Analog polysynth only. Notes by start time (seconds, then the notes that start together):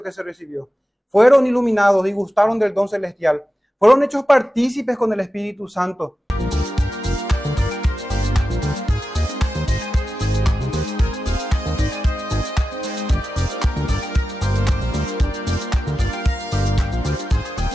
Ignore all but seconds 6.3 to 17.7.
Already playing: G3 A#3 D4 F4 A#4
7.17 G3 A#3 D4 F4 A#4
8.09 G3 A#3 D4 F4 D5
8.49 G3 A#3 D4 F4 C5
8.75 G3 A#3 D4 F4 D5
9.28 G#3 C4 D#4 C5
10.34 G#3 C4 D#4 G4 C5
10.46 G#3 C4 D#4 C5
11.39 G#3 C4 D#4 C5
12.31 G#3 C4 D#4 G4 C5
12.71 G#3 C4 D#4 C5 G5
13.49 G3 A#3 D4 F4 A#4
14.55 G3 A#3 D4 F4 A#4
14.67 G3 A#3 D4 F4 A#4
15.60 G3 A#3 D4 F4 A#4
16.52 G3 A#3 D4 F4 D5
16.92 G3 A#3 D4 F4 C5
17.18 G3 A#3 D4 F4 D5
17.70 G#3 C4 D#4